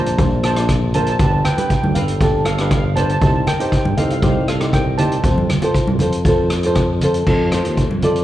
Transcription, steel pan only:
0.00 0.42 C5 medium
0.00 0.41 A5 medium
0.45 0.92 C5 medium
0.45 0.93 A5 medium
0.95 1.02 C5 medium
0.95 1.01 A5 medium
1.02 1.08 A5 medium
1.10 1.17 A5 medium
1.18 1.24 A5 medium
1.25 1.32 A5 medium
1.33 1.40 A5 medium
1.45 1.52 B4 medium
1.45 1.52 G5 medium
1.53 1.60 G5 medium
1.61 1.67 G5 medium
1.68 1.73 G5 medium
1.74 1.80 G5 medium
1.82 1.89 G5 medium
1.95 2.43 A4 medium
1.95 2.42 F5 medium
2.46 2.53 A4 medium
2.46 2.52 F5 medium
2.54 2.60 F5 medium
2.61 2.67 F5 medium
2.68 2.76 F5 medium
2.77 2.83 F5 medium
2.84 2.91 F5 medium
2.96 3.04 C5 medium
2.96 3.02 A5 medium
3.03 3.10 A5 medium
3.11 3.18 A5 medium
3.19 3.24 A5 medium
3.25 3.33 A5 medium
3.34 3.42 A5 medium
3.47 3.55 A#4 medium
3.47 3.53 G5 medium
3.54 3.59 G5 medium
3.60 3.67 G5 medium
3.68 3.76 G5 medium
3.77 3.84 G5 medium
3.85 3.92 G5 medium
3.97 4.05 A4 medium
3.97 4.03 F5 medium
4.04 4.11 F5 medium
4.12 4.18 F5 medium
4.19 4.25 F5 medium
4.27 4.34 F5 medium
4.35 4.42 F5 medium
4.48 4.72 A4 medium
4.48 4.72 F5 medium
4.73 4.98 A#4 medium
4.73 5.00 G5 medium
4.98 6.72 C5 medium
4.98 6.72 A5 medium

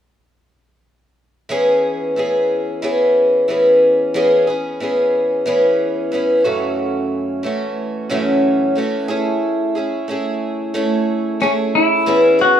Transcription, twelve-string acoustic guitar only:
1.49 2.16 E3 medium
1.49 2.16 B3 medium
1.49 2.18 C#4 medium
1.49 2.17 G#4 medium
2.16 2.82 E3 soft
2.16 2.82 B3 soft
2.16 2.83 C#4 soft
2.16 2.83 G#4 medium
2.82 3.48 E3 medium
2.82 3.48 B3 medium
2.82 3.50 C#4 medium
2.82 3.50 G#4 medium
3.48 4.14 E3 medium
3.48 4.14 B3 medium
3.48 4.15 C#4 medium
3.48 4.15 G#4 medium
4.14 4.48 E3 medium
4.14 4.48 B3 medium
4.14 4.48 C#4 medium
4.14 4.46 G#4 medium
4.47 4.80 B3 soft
4.47 4.81 C#4 soft
4.47 4.81 G#4 soft
4.80 5.45 E3 soft
4.80 5.45 B3 soft
4.80 5.47 C#4 soft
4.80 5.47 G#4 medium
5.46 6.11 E3 medium
5.46 6.12 B3 medium
5.46 6.13 C#4 medium
5.46 6.14 G#4 medium
6.12 6.45 E3 medium
6.12 6.45 B3 soft
6.12 6.44 C#4 medium
6.12 6.44 G#4 medium
6.44 7.45 F#2 soft
6.44 7.45 C#3 soft
6.44 7.43 E3 medium
6.44 7.44 A3 medium
6.44 7.45 C#4 medium
6.44 7.44 F#4 medium
7.43 8.10 E3 soft
7.43 8.11 A3 medium
7.43 8.11 C#4 soft
7.43 8.11 F#4 medium
8.10 8.76 F#2 medium
8.10 8.77 C#3 medium
8.10 8.75 E3 medium
8.10 8.76 A3 medium
8.10 8.78 C#4 medium
8.10 8.78 F#4 medium
8.75 9.09 E3 soft
8.75 9.10 A3 medium
8.75 9.09 C#4 medium
8.75 9.08 F#4 medium
9.08 9.76 A3 soft
9.08 9.77 C#4 medium
9.08 9.76 E4 medium
9.08 9.75 G#4 medium
9.75 10.08 C#4 soft
9.75 10.09 E4 soft
9.75 10.09 G#4 soft
10.08 10.73 A3 soft
10.08 10.74 C#4 medium
10.08 10.75 E4 medium
10.08 10.76 G#4 medium
10.74 11.39 A3 medium
10.74 11.41 C#4 medium
10.74 11.42 E4 medium
10.74 11.43 G#4 medium
11.40 12.06 A3 medium
11.40 12.07 C#4 medium
11.40 12.07 E4 medium
11.40 12.08 G#4 medium
12.06 12.40 E3 medium
12.06 12.40 B3 medium
12.06 12.39 C#4 medium
12.06 12.38 G#4 medium
12.39 12.59 B3 soft
12.39 12.59 C#4 soft
12.39 12.59 G#4 medium

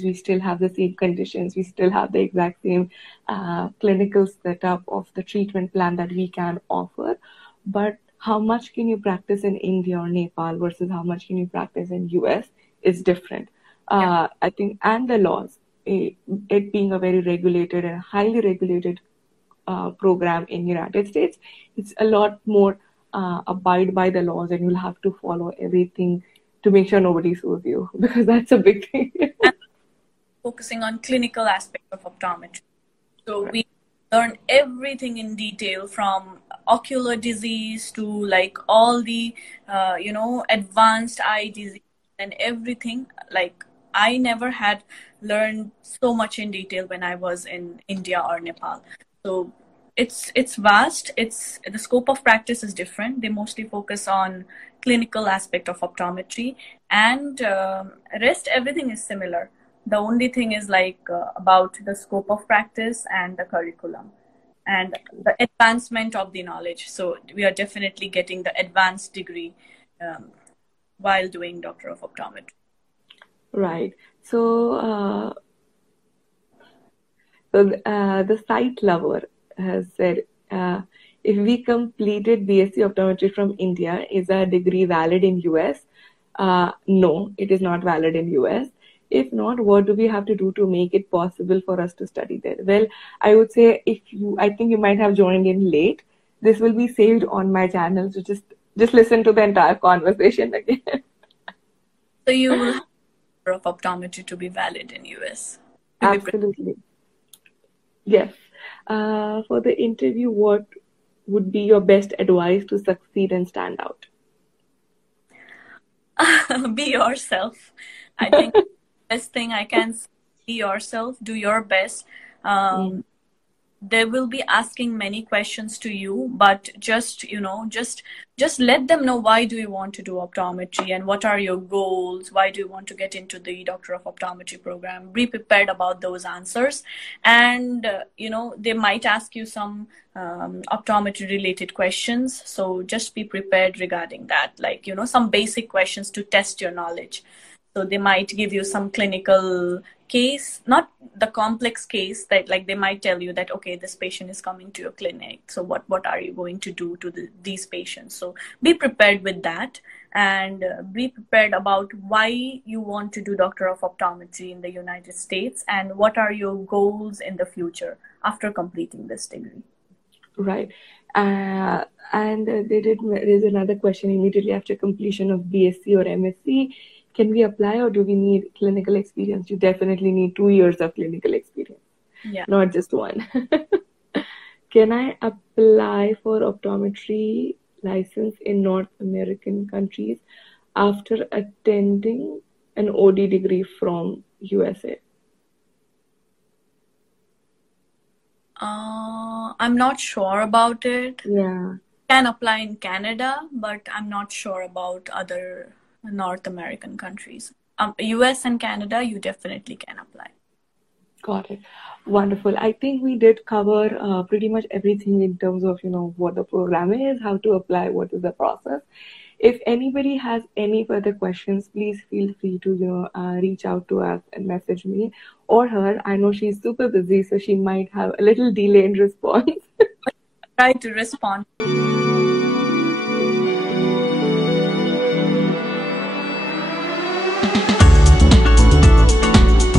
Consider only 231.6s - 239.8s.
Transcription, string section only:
231.60 233.41 B3 medium
231.60 233.41 F#4 medium
231.60 233.41 D6 medium
231.65 233.43 B4 medium
233.44 237.77 E3 medium
233.44 237.76 G3 medium
233.44 237.76 D4 medium
233.44 235.48 F#5 medium
235.50 237.78 E5 medium
237.80 239.79 A4 medium
237.80 239.79 F#5 medium
237.80 239.79 C#6 medium

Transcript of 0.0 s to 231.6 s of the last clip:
we still have the same conditions we still have the exact same uh, clinical setup of the treatment plan that we can offer. But how much can you practice in india or nepal versus how much can you practice in us is different. Uh, yeah. i think and the laws it being a very regulated and highly regulated uh, program in United States, it's a lot more uh, abide by the laws, and you'll have to follow everything to make sure nobody sues you because that's a big thing. Focusing on clinical aspects of optometry, so right. we learn everything in detail from ocular disease to like all the uh, you know advanced eye disease and everything like I never had learned so much in detail when I was in India or Nepal. So it's it's vast. It's the scope of practice is different. They mostly focus on clinical aspect of optometry, and uh, rest everything is similar. The only thing is like uh, about the scope of practice and the curriculum and the advancement of the knowledge. So we are definitely getting the advanced degree um, while doing Doctor of Optometry. Right. So, uh, so uh, the site lover has said, uh, if we completed BSc optometry from India, is our degree valid in US? Uh, no, it is not valid in US. If not, what do we have to do to make it possible for us to study there? Well, I would say if you, I think you might have joined in late. This will be saved on my channel, so just just listen to the entire conversation again. so you of optometry to be valid in US. Absolutely. Yes. Uh, for the interview, what would be your best advice to succeed and stand out? be yourself. I think best thing I can say, be yourself, do your best. Um, mm. They will be asking many questions to you but just you know just just let them know why do you want to do optometry and what are your goals? Why do you want to get into the doctor of optometry program? Be prepared about those answers. And uh, you know they might ask you some um, optometry related questions. So just be prepared regarding that. Like you know some basic questions to test your knowledge. So they might give you some clinical case not the complex case that like they might tell you that okay this patient is coming to your clinic so what what are you going to do to the, these patients? So be prepared with that and uh, be prepared about why you want to do doctor of optometry in the united states and what are your goals in the future after completing this degree. Right. Uh, and they did another question immediately after completion of bsc or msc can we apply or do we need clinical experience? You definitely need two years of clinical experience, yeah. not just one. can I apply for optometry license in North American countries after attending an OD degree from USA? Uh, I'm not sure about it. Yeah. Can apply in Canada, but I'm not sure about other North American countries. Um, US and Canada, you definitely can apply. Got it. Wonderful. I think we did cover uh, pretty much everything in terms of you know what the program is, how to apply, what is the process. If anybody has any further questions, please feel free to you know uh, reach out to us and message me or her. I know she's super busy, so she might have a little delay in response. Try to respond